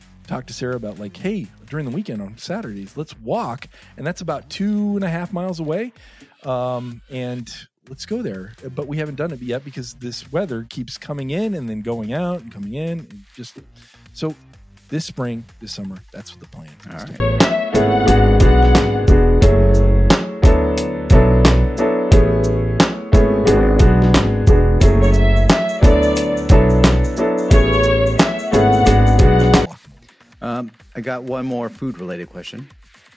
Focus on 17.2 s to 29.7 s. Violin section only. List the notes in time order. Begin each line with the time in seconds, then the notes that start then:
Already playing: C#5
17.40 E5
17.73 F#5
18.41 F#5
25.02 C#5
25.14 E5
25.49 E5
25.82 D5
27.51 C#5
28.19 E5
28.52 F#5
29.20 F#5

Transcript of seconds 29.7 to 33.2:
walk. Um, I got one more food related question.